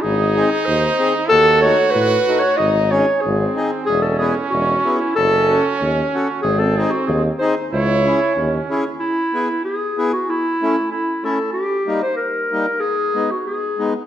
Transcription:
X:1
M:2/4
L:1/16
Q:1/4=94
K:C#m
V:1 name="Clarinet"
G3 G ^B3 z | A2 c2 B3 c | d2 c2 G3 z | G A G2 F3 E |
A3 z c3 z | G A G F G2 ^B2 | c6 z2 | [K:E] E4 G3 F |
E4 E2 A2 | =G3 =c ^A4 | G3 F G3 z |]
V:2 name="Accordion"
z2 [^B,DG]2 z2 [B,DG]2 | z2 [A,DF]2 z2 [A,DF]2 | z2 [CDG]2 z2 [^B,DG]2 | z2 [B,EG]2 z2 [B,EG]2 |
z2 [CFA]2 z2 [CFA]2 | z2 [^B,DG]2 z2 [B,DG]2 | z2 [CEG]2 z2 [CEG]2 | [K:E] z2 [B,EG]2 z2 [B,EG]2 |
z2 [A,CE]2 z2 [A,CE]2 | z2 [=G,^A,D]2 z2 [G,A,D]2 | z2 [G,B,D]2 z2 [G,B,D]2 |]
V:3 name="Trumpet"
D8 | F8 | D2 z2 ^B,4 | C8 |
C8 | ^B,6 z2 | E4 C4 | [K:E] z8 |
z8 | z8 | z8 |]
V:4 name="Tuba" clef=bass
G,,,4 D,,2 z2 | D,,4 A,,2 z2 | G,,,4 G,,,2 z2 | E,,,4 E,,,2 z2 |
F,,,4 D,,2 z2 | G,,,4 D,,2 z2 | C,,4 D,,2 z2 | [K:E] z8 |
z8 | z8 | z8 |]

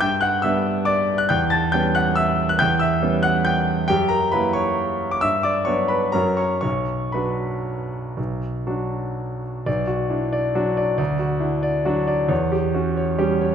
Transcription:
X:1
M:3/4
L:1/16
Q:1/4=136
K:Bm
V:1 name="Grand piano"
[gg']2 [ff']2 [ee']4 [dd']3 f' | [gg']2 [aa']2 [gg']2 [ff']2 [ee']3 f' | [gg']2 [ee']4 [ff']2 [gg']2 z2 | [Gg]2 [^A^a]2 [Bb]2 [cc']4- [cc'] d' |
[ee']2 [dd']2 [cc']2 [Bb]2 [^A^a]2 [cc']2 | [cc']4 [Bb]8- | [Bb]8- [Bb]2 z2 | d2 F2 E2 d2 F2 d2 |
d2 F2 E2 d2 F2 d2 | c2 G2 F2 c2 G2 c2 |]
V:2 name="Grand piano" clef=bass
G,,4 [G,B,D]8 | E,,4 [G,B,C]8 | E,,4 [G,B,C]8 | F,,4 [F,^A,E]8 |
G,,4 [F,B,D]4 [F,,F,CF]4 | B,,,4 [F,DF]8 | B,,,4 [F,DF]8 | B,,,4 D4 [F,D]4 |
D,,4 D4 [F,D]4 | E,,4 C4 [G,C]4 |]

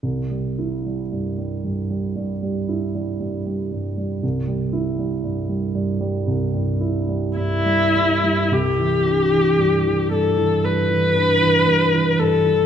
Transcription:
X:1
M:4/4
L:1/16
Q:1/4=57
K:C
V:1 name="Viola"
z16 | z12 E4 | G6 A2 B6 A2 |]
V:2 name="Grand piano" clef=bass
C,, G, E G, G,, G, G,, G, G,, G, E G, G,, G, G,, G, | C,, G, E G, G,, G, G,, G, C,, G,, E G, G,, G, G,, G, | C,, E, D E, G,, E, G,, E, G,, E, D E, G,, E, G,, E, |]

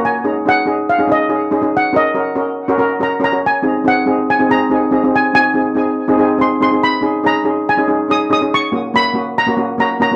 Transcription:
X:1
M:4/4
L:1/16
Q:"Swing 16ths" 1/4=141
K:F#
V:1 name="Steel pan"
g4 f4 e2 d4 z2 | f2 d8 z2 a2 a2 | g4 f4 g2 a4 z2 | g2 g8 z2 ^b2 b2 |
b4 a4 g2 z2 d'2 d'2 | c'4 b4 a2 z2 a2 a2 |]
V:2 name="Steel pan"
z2 [CDG] z [CDG] z [CDG]2 z [CDG] [CDG] z [CDG] z [CDG] [CDG] | z2 [CFA] z [CFA] z [CFA]2 z [CFA] [CFA] z [CFA] z [CFA] [CFc] | z2 [^B,DG] z [B,DG] z [B,DG]2 z [B,DG] [B,DG] z [B,DG] z [B,DG] [B,DG]- | [^B,DG] z [B,DF] z [B,DG] z [B,DG]2 z [B,DG] [B,DG] z [B,DG] z [B,DG] [B,DG] |
z2 [CDG] z [CDG] z [CDG]2 z [CDG] [CDG] z [CDG] z [CDG] [CDG] | z2 [A,CF] z [A,CF] z [A,CF]2 z [A,CF] [A,CF] z [A,CF] z [A,CF] [A,C] |]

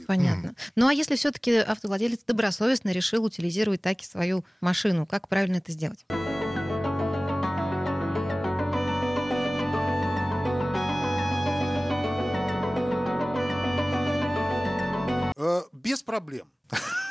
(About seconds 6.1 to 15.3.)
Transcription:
X:1
M:4/4
L:1/16
Q:1/4=104
K:Dlyd
V:1 name="Violin"
e4 z12 | z2 d6 a6 z2 | g8 f6 z2 | z2 d6 a6 f2 |]
V:2 name="Synth arpeggio sound"
E z A f z A E z A c E z a z E a | F B B a z B F z B d F a a B F A | F B B a z B F z B d F a a B F A | F B B a z B F z B d F a a B F A |]
V:3 name="Upright piano"
E, C A, E, A, C A, C C F, E, F C E, A, C | F, D B, F, B, D B, D D A, B, F, F, A, B, F, | F, D B, F, B, D B, D D A, B, F, F, A, B, F, | F, D B, F, B, D B, D D A, B, F, F, A, B, F, |]
V:4 name="Double bass section" clef=bass
F,,,16 | F,,,16- | F,,,16- | F,,,16 |]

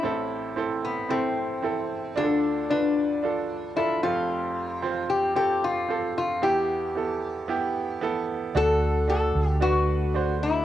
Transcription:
X:1
M:4/4
L:1/8
Q:1/4=113
K:Ddor
V:1 name="Resonator guitar played with a steel bar"
E3 B, C4 | D2 D4 E F- | F3 G G F2 F | G6- G z |
A2 A2 ^F3 E |]
V:2 name="Grand piano"
[CEA]2 [CEA]2 [CEA]2 [CEA]2 | [DF^GA]2 [DFB]2 [DFA]2 [DFA] [CFA]- | [CFA]2 [CFc]2 [CFA]2 [CFA]2 | [B,EG]2 [B,EA]2 [B,EG]2 [B,EA]2 |
[D^FA]2 [DFA]2 [DFB]2 [DFc]2 |]
V:3 name="Grand piano" clef=bass
[A,,,A,,]8 | [D,,D,]6- [D,,D,] [F,,,F,,]- | [F,,,F,,]6- [F,,,F,,] z | [E,,E,]8 |
D,3 z4 z |]
V:4 name="Tonewheel organ"
z8 | z8 | z8 | z8 |
[D,A,^F]8 |]
V:5 name="Fingered electric bass" clef=bass
z8 | z8 | z8 | z8 |
D,,3 D,,4- D,, |]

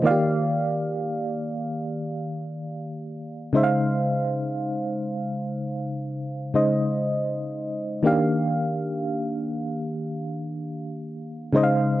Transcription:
X:1
M:4/4
L:1/8
Q:"Swing 16ths" 1/4=60
K:Eb
V:1 name="FM electric piano"
[E,B,FGdf]6- [E,B,FGdf] [_D,A,Ec_f=f]- | [_D,A,Ec_f=f]4- [D,A,Ec_f=f] [D,A,Ece]3 | [E,B,DGf]6- [E,B,DGf] [_D,A,Ecef] |]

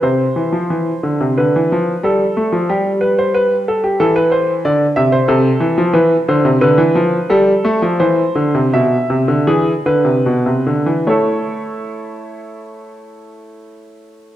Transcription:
X:1
M:4/4
L:1/16
Q:1/4=89
K:Cmix
V:1 name="Grand piano"
c8 =B4 A4 | G2 =B c B2 A G A B c2 d2 e c | [K:Ephr] A4 B2 c2 B4 A4 | c4 e4 ^G2 B6 |
[EA^c]16 |]
V:2 name="Grand piano" clef=bass
C,2 E, F, E,2 D, C, D, E, F,2 G,2 A, F, | G,8 E,4 D,2 C,2 | [K:Ephr] C,2 E, F, E,2 D, C, D, E, F,2 G,2 A, F, | E,2 D, C, B,,2 C, D, E,2 D, C, B,, C, D, E, |
A,16 |]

